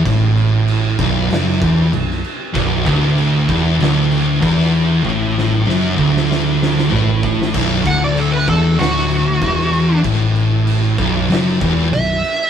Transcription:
<<
  \new Staff \with { instrumentName = "Lead electric guitar" } { \time 4/4 \key b \minor \tempo 4 = 96 r1 | r1 | r1 | r8 fis''16 d''16 a'16 b'16 a'8 fis'2 |
r2. e''4 | }
  \new Staff \with { instrumentName = "Distorted electric guitar" } { \clef bass \time 4/4 \key b \minor a,4. b,,8 fis,8 e,8 b,,8 r8 | b,,8 d,4 e,8 d,4 e,4 | a,4 fis,8 d,4. a,4 | b,,8 d,4 e,8 d,4 e,4 |
a,4. b,,8 fis,8 e,8 b,,8 r8 | }
  \new Staff \with { instrumentName = "Distorted electric guitar" } { \clef bass \time 4/4 \key b \minor a,4. b,,8 fis,8 e,8 b,,8 r8 | b,,8 d,4 e,8 d,4 e,4 | a,4 fis,8 d,4. a,4 | b,,8 d,4 e,8 d,4 e,4 |
a,4. b,,8 fis,8 e,8 b,,8 r8 | }
  \new Staff \with { instrumentName = "Distorted electric guitar" } { \clef bass \time 4/4 \key b \minor r1 | b,,8 d,4 e,8 d,4 e,4 | a,4 fis,8 d,4. a,4 | r1 |
r1 | }
  \new Staff \with { instrumentName = "Picked electric bass" } { \clef bass \time 4/4 \key b \minor a,,4. b,,,8 fis,,8 e,,8 b,,,8 r8 | b,,,8 d,,4 e,,8 d,,4 e,,4 | a,,4 fis,,8 d,,4. a,,4 | b,,,8 d,,4 e,,8 d,,4 e,,4 |
a,,4. b,,,8 fis,,8 e,,8 b,,,8 r8 | }
  \new DrumStaff \with { instrumentName = "Drums" } \drummode { \time 4/4 <cymc bd>8 cymc8 cymc8 <cymc bd>8 <cymc sn>8 <cymc bd>8 cymc16 sn16 cymc8 | <cymc bd>8 <cymc bd>8 cymc8 <cymc bd>8 <cymc sn>8 cymc8 <cymc bd>16 sn16 cymc8 | bd8 sn16 tommh16 sn8 bd16 sn16 sn8 sn16 sn16 tomfh8 bd16 sn16 | <cymc bd>8 <cymc bd>8 cymc8 <cymc bd>8 <cymc sn>8 cymc8 <cymc bd>16 sn16 cymc8 |
<cymc bd>8 cymc8 cymc8 <cymc bd>8 <cymc sn>8 <cymc bd>8 cymc8 cymc8 | }
>>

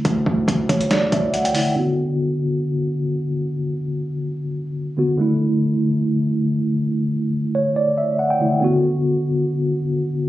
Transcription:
<<
  \new Staff \with { instrumentName = "Tine electric piano" } { \time 4/4 \key b \minor \tempo 4 = 140 r4. cis''8 d''8 e''8 fis''16 g''8. | r1 | r1 | r1 |
r4. cis''8 d''8 e''8 fis''16 g''8. | r1 | }
  \new Staff \with { instrumentName = "Tine electric piano" } { \time 4/4 \key b \minor <d a e'>2.~ <d a e'>8 <d a e'>8 | <d b fis'>1~ | <d b fis'>2.~ <d b fis'>8 <d b fis'>8 | <d a e'>1~ |
<d a e'>2.~ <d a e'>8 <d a e'>8 | <d b fis'>1 | }
  \new Staff \with { instrumentName = "808-style bass" } { \clef bass \time 4/4 \key b \minor d,8 d,8 d,8 d,4 d,4 r8 | r1 | r1 | r1 |
r1 | r1 | }
  \new DrumStaff \with { instrumentName = "Drums" } \drummode { \time 4/4 <hh bd>8 bd8 <hh bd>8 <hh bd>16 hh16 <hh sn>8 <hh bd>8 hh16 hh16 hho8 | r4 r4 r4 r4 | r4 r4 r4 r4 | r4 r4 r4 r4 |
r4 r4 r4 r4 | r4 r4 r4 r4 | }
>>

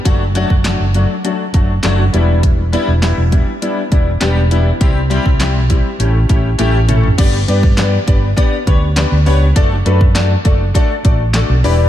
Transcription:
<<
  \new Staff \with { instrumentName = "Grand piano" } { \time 4/4 \key d \major \tempo 4 = 101 <fis a d' fis'>8 <fis a d' fis'>8 <fis a d' fis'>8 <fis a d' fis'>8 <fis a d' fis'>8 <fis a d' fis'>8 <fis a d' fis'>8 <g b d' e'>8~ | <g b d' e'>8 <g b d' e'>8 <g b d' e'>8 <g b d' e'>8 <g b d' e'>8 <g b d' e'>8 <g b d' g'>8 <g b d' e'>8 | <g c' e' g'>8 <g c' e' g'>8 <g c' e' g'>8 <g c' e' g'>8 <a cis' e' g'>8 <a cis' e' g'>8 <a cis' e' g'>8 <a cis' e' a'>8 | <b d' g' b' d''>8 <b d' g' b' d''>8 <b d' g' b' d''>8 <b d' g' b' d''>8 <b d' g' b' d''>8 <b d' g' b' cis''>8 <b d' g' b' d''>8 <b d' g' b' cis''>8 |
<a d' fis' a' d''>8 <a d' fis' a' b'>8 <a d' fis' a' d''>8 <a d' fis' a' d''>8 <a d' fis' a' d''>8 <a d' fis' a' d''>8 <a d' fis' a' d''>8 <d' e' g' b' d''>8 | }
  \new Staff \with { instrumentName = "Fingered electric bass" } { \clef bass \time 4/4 \key d \major fis,,8. fis,,8 fis,,8 r8. fis,,8 fis,,8 e,,8~ | e,,8. e,,8 e,,8 r8. e,,8 e,,4 | c,8. c,8 b,,8 r16 a,,8 a,,8 a,,4 | g,,8 g,4 g,,8 r8 d,8. d,16 cis,8 |
fis,,8 fis,4 fis,,8 r8 a,,8. b,,16 e,,8 | }
  \new DrumStaff \with { instrumentName = "Drums" } \drummode { \time 4/4 <hh bd>8 hh16 bd16 <hc hh sn>8 hh8 hh8 <hh bd>8 <hc hh sn>8 hh8 | <hh bd>8 hh8 <hc hh sn>8 <hh bd>8 hh8 <hh bd>8 <hc hh sn>8 hh8 | <hh bd>8 hh16 bd16 <hc hh sn>8 <hh bd>8 hh8 <hh bd>8 <hh tommh>8 <hh toml>16 tomfh16 | <cymc hh bd>8 hh16 bd16 <hc hh sn>8 <hh bd>8 <hh bd>8 <hh bd>8 <hc hh sn>8 hho8 |
<hh bd>8 hh16 bd16 <hc hh sn>8 <hh bd>8 <hh bd>8 <hh bd>8 <hc hh sn>8 hho8 | }
>>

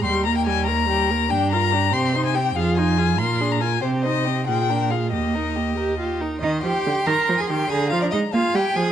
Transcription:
<<
  \new Staff \with { instrumentName = "Violin" } { \time 6/8 \key ees \major \tempo 4. = 94 c'''8 bes''16 g''16 aes''8 bes''4. | g''8 bes''4 c'''8. aes''16 g''8 | f''8 aes''4 c'''8. bes''16 aes''8 | c''8 ees''4 g''4 f''8 |
ees''2~ ees''8 r8 | c'''2. | bes''4. aes''4. | }
  \new Staff \with { instrumentName = "Violin" } { \time 6/8 \key ees \major g'8 bes'8 g'8 bes'8 g'8 bes'8 | g'8 bes'8 g'8 g'8 c''8 g'8 | aes'8 f'8 aes'8 bes'8 aes'8 bes'8 | g'8 c''8 g'8 aes'8 bes'8 aes'8 |
g'8 bes'8 g'8 bes'8 g'8 bes'8 | ees''8 g''4 bes''8. aes''16 g''8 | aes''8 f''16 d''16 ees''8 f''8 g''8 aes''8 | }
  \new Staff \with { instrumentName = "Cello" } { \time 6/8 \key ees \major ees,2. | g,4. c4. | f,4. bes,4. | c4. bes,4. |
ees,2~ ees,8 r8 | ees'8 g'4 bes'8. aes'16 g'8 | aes'8 f'16 d'16 ees'8 f'8 g'8 aes'8 | }
  \new Staff \with { instrumentName = "Viola" } { \time 6/8 \key ees \major g8 bes8 g8 bes8 g8 bes8 | d'8 f'8 d'8 c'8 ees'8 c'8 | f'8 ees'8 f'8 f'8 d'8 f'8 | c'8 ees'8 c'8 f'8 d'8 f'8 |
bes8 ees'8 bes8 g'8 f'8 ees'8 | ees8 f8 d8 ees8 f8 ees8 | d8 f8 aes8 bes8 g8 f8 | }
>>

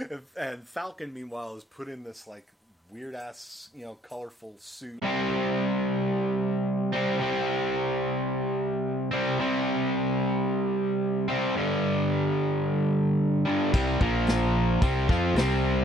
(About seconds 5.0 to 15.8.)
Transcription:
<<
  \new Staff \with { instrumentName = "Overdriven electric guitar" } { \clef bass \time 4/4 \key g \phrygian \tempo 4 = 110 <c g c'>2.~ <c g c'>8 <c g c'>8 | <c g c'>2.~ <c g c'>8 <c g c'>8 | <c g c'>2.~ <c g c'>8 <c g c'>8 | <g, d g>2.~ <g, d g>8 <g, d g>8 |
<c g c'>8 <bes, f bes>4. <c g c'>8 <f c' f'>8 <c g c'>4 | }
  \new Staff \with { instrumentName = "Fingered electric bass" } { \clef bass \time 4/4 \key g \phrygian r1 | r1 | r1 | r1 |
c,8 bes,,4. c,8 f,8 c,4 | }
  \new DrumStaff \with { instrumentName = "Drums" } \drummode { \time 4/4 r4 r4 r4 r4 | r4 r4 r4 r4 | r4 r4 r4 r4 | r4 r4 r4 r4 |
<cymc bd>8 bd8 <hho sn>4 <hho bd>8 <bd sn>8 <hho sn>4 | }
>>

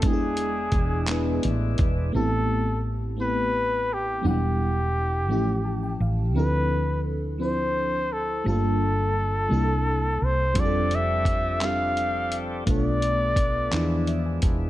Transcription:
<<
  \new Staff \with { instrumentName = "Flugelhorn" } { \time 6/8 \key a \minor \tempo 4. = 57 gis'2 r4 | a'4 r8 b'4 g'8 | g'2~ g'8 r8 | b'4 r8 c''4 a'8 |
a'2~ a'8 c''8 | d''8 e''4 f''4 r8 | d''2~ d''8 r8 | }
  \new Staff \with { instrumentName = "FM electric piano" } { \time 6/8 \key a \minor << { r2. | r2. | r2 a''16 g''16 f''8 | r2. |
r2. | r2. | r2 e''16 gis''16 a''8 | } \\ { <gis b d' e' g' gis'>4. <gis b d' e' b'>4. | <a b c' e' g'>4. <a b c' e' g'>4. | <fis g b d' e' fis''>4. <f a cis' e' g'>4. | <f c' d' e' a'>4. <f c' d' e' c''>4. |
<g a bes d' f' a'>4. <g bes d' e' a'>4. | <g c' d' f' gis' a'>4. <g c' d' f' g'>4. | <a b d' f' a'>4. <f b d' e' f' gis'>4. | } >> }
  \new Staff \with { instrumentName = "Tonewheel organ" } { \time 6/8 \key a \minor <gis d' e'>2. | r2. | r2. | r2. |
r2. | <f c' d' g' a'>2. | <a b>4. <f gis e'>4. | }
  \new Staff \with { instrumentName = "Fretless electric bass" } { \clef bass \time 6/8 \key a \minor e,,4 e,,4 a,,8 e,,8 | a,,2. | e,,4. a,,4 a,,8 | d,2. |
g,,4. c,4 c,8 | f,,2. | b,,4. e,4 e,,8 | }
  \new DrumStaff \with { instrumentName = "Drums" } \drummode { \time 6/8 <hh bd>8 hh8 <hh bd>8 <hc hh>8 hh8 <hh bd>8 | r4. r4. | r4. r4. | r4. r4. |
r4. r4. | <hh bd>8 hh8 <hh bd>8 <hc hh>8 hh8 hh8 | <hh bd>8 hh8 <hh bd>8 <hc hh>8 hh8 <hh bd>8 | }
>>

